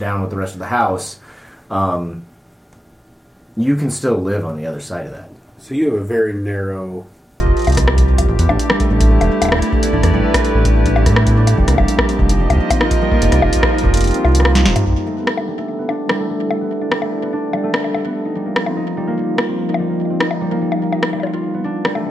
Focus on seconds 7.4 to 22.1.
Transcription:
Already playing: F1 F3 F4 G4 A#4 D#5
7.47 kick
7.57 closed hi-hat
7.59 closed hi-hat
7.62 closed hi-hat
7.64 closed hi-hat
7.67 C2, closed hi-hat, high bongo
7.70 closed hi-hat
7.72 closed hi-hat
7.75 cross-stick, closed hi-hat
7.77 kick, closed hi-hat
7.88 cross-stick
7.98 kick, closed hi-hat
8.18 kick, closed hi-hat, high bongo
8.29 A1 A3, kick
8.39 E2 B3 E4, closed hi-hat
8.49 A1 D4, kick, high bongo
8.59 closed hi-hat
8.70 G3, cross-stick
8.80 A3, kick, closed hi-hat
8.90 A1 G3
9.01 kick, closed hi-hat
9.11 A3
9.21 E1 B3, closed hi-hat, high bongo
9.34 D5
9.42 D4, kick, closed hi-hat, high bongo
9.44 kick, high bongo
9.47 kick, high bongo
9.49 G3, kick
9.52 kick, cross-stick, high bongo
9.55 kick, high bongo
9.57 kick, high bongo
9.60 A3, kick, closed hi-hat
9.73 kick
9.77 B4
9.83 B3, closed hi-hat
9.93 A1 D4, kick
10.03 E2, cross-stick, closed hi-hat
10.14 A1 G3, kick
10.24 A3
10.34 G3, kick, cross-stick, closed hi-hat
10.45 closed hi-hat
10.55 A1 A3
10.65 B3, kick, closed hi-hat
10.86 D4, kick, closed hi-hat
10.96 G3, high bongo
11.06 A2 A3, kick, cross-stick, closed hi-hat
11.16 cross-stick
11.27 B3, kick, closed hi-hat
11.37 D4
11.47 closed hi-hat, high bongo
11.57 F1 F3 G3, kick
11.68 C2 A#3, cross-stick, closed hi-hat
11.78 F1 G3, kick, high bongo
11.88 D#5, closed hi-hat
11.99 A#3, kick, cross-stick
12.06 C4 F4, closed hi-hat
12.19 F1, kick
12.29 D#4, closed hi-hat
12.39 G3 A#4
12.50 C2 A#3, kick, closed hi-hat, high bongo
12.52 kick
12.55 kick
12.58 kick
12.70 C4, kick, closed hi-hat, high bongo
12.81 D#4, cross-stick
12.91 kick, closed hi-hat
13.02 G3
13.12 A#3, kick
13.22 F1 G3, closed hi-hat
13.32 C2, cross-stick, closed hi-hat
13.42 F1 A#3, kick, high bongo
13.49 C4, kick, closed hi-hat
13.56 kick
13.63 kick, cross-stick
13.73 D#4
13.78 closed hi-hat
13.84 F1 G3, kick
13.94 A#3, closed hi-hat
13.97 closed hi-hat
14.01 closed hi-hat
14.04 closed hi-hat
14.07 closed hi-hat
14.11 closed hi-hat
14.14 C4, closed hi-hat
14.24 C2 F4, high bongo
14.35 closed hi-hat
14.40 cross-stick
14.45 A#3, cross-stick
14.55 D#4, snare, closed hi-hat
14.66 D#1 C4, snare
14.76 closed hi-hat, mid tom, high bongo
14.86 G3 A3, kick
14.90 kick
14.93 kick
15.02 E4
15.07 A3
15.17 B3
15.27 cross-stick
15.37 D4, high bongo
15.48 G3
15.58 A3
15.69 D5
15.79 B3
15.89 D4, high bongo
16.09 G3 B4, cross-stick
16.20 A3
16.30 G3
16.51 A3, high bongo
16.61 B3
16.81 D4
16.92 G3, cross-stick
17.02 A3, high bongo
17.22 B3
17.33 D4
17.53 G3, high bongo
17.63 A3
17.74 G3, cross-stick
17.84 high bongo
17.94 A3, high bongo
18.05 B3
18.15 F3
18.22 D#4 F4
18.36 G3
18.46 A#3
18.56 cross-stick
18.66 C4 A#4, high bongo
18.77 D#4
18.97 G3
19.07 A#3
19.16 G3 D#5
19.38 A#3, cross-stick
19.49 C4
19.69 D#4
19.74 high bongo
19.79 G3
19.90 A#3
20.10 C4
20.20 D#4, cross-stick
20.31 high bongo
20.41 G3
20.51 A#3
20.62 G3
20.72 high bongo
20.82 A#3
20.92 D#4, high bongo
21.03 cross-stick
21.13 G3, high bongo
21.20 F4, high bongo
21.23 high bongo
21.27 high bongo
21.33 F4
21.44 A3
21.54 B3
21.64 D4
21.84 G3 E4, cross-stick
21.95 A3, high bongo
22.05 G3

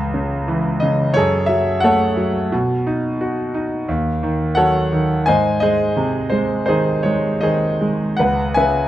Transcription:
Already playing: C#2
0.14 C#3
0.48 E3
0.80 C#3 D#5
1.14 F#2 G#4 A4 C#5
1.46 F#3 E5
1.80 A3 A4 C#5 F#5
2.17 F#3
2.52 B2
2.87 D#4
3.21 F#4
3.54 D#4
3.88 D#2
4.23 D#3
4.55 F#3 A4 C#5 F#5
4.93 D#3
5.26 G#2 C5 D#5 G#5
5.60 G#3 G#4 C5 D#5
5.97 C3
6.30 G#3 C5
6.66 D#3 D#4 G#4 C5
7.03 G#3 C#5
7.41 D#3 G#4 C5 D#5
7.81 G#3
8.17 C#2 B4 F#5
8.54 C#3 B4 E5 G#5

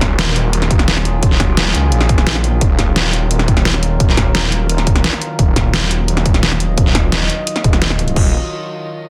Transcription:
Already playing: D#3 F#3 F4 G#4
0.01 D#1, kick, snare, closed hi-hat
0.19 snare, closed hi-hat
0.36 D#1, closed hi-hat
0.53 closed hi-hat
0.62 snare, closed hi-hat
0.71 kick, closed hi-hat
0.79 snare, closed hi-hat
0.88 D#1, snare, closed hi-hat
0.97 snare
1.05 closed hi-hat
1.23 D#1, kick, closed hi-hat
1.31 snare
1.40 kick, snare, closed hi-hat
1.57 snare, closed hi-hat
1.75 C#2, closed hi-hat
1.92 A#1, closed hi-hat
2.01 snare, closed hi-hat
2.09 kick, closed hi-hat
2.18 snare, closed hi-hat
2.27 A#1, snare, closed hi-hat
2.35 snare
2.44 closed hi-hat
2.61 D#1 A#4, kick, closed hi-hat
2.79 D#1, kick, snare, closed hi-hat
2.96 snare, closed hi-hat
3.13 D#1, closed hi-hat
3.31 closed hi-hat
3.39 snare, closed hi-hat
3.48 kick, closed hi-hat
3.57 snare, closed hi-hat
3.65 D#1, snare, closed hi-hat
3.74 snare
3.83 closed hi-hat
4.00 D#1, kick, closed hi-hat
4.09 snare
4.17 kick, snare, closed hi-hat
4.35 snare, closed hi-hat
4.52 D#1, closed hi-hat
4.69 closed hi-hat
4.78 snare, closed hi-hat
4.87 kick, closed hi-hat
4.96 snare, closed hi-hat
5.04 snare, closed hi-hat
5.13 snare
5.22 closed hi-hat
5.39 D#1 D#5, kick, closed hi-hat
5.56 D#1, kick, snare, closed hi-hat
5.74 snare, closed hi-hat
5.91 D#1, closed hi-hat
6.08 closed hi-hat
6.17 snare, closed hi-hat
6.26 kick, closed hi-hat
6.34 snare, closed hi-hat
6.43 D#1, snare, closed hi-hat
6.52 snare
6.60 closed hi-hat
6.78 D#1, kick, closed hi-hat
6.86 snare
6.95 kick, snare, closed hi-hat
7.12 snare, closed hi-hat
7.30 closed hi-hat
7.47 closed hi-hat
7.56 snare, closed hi-hat
7.64 D#1, kick, closed hi-hat
7.73 snare, closed hi-hat
7.82 snare, closed hi-hat
7.90 snare
7.99 closed hi-hat
8.08 closed hi-hat
8.16 D#1, kick, crash

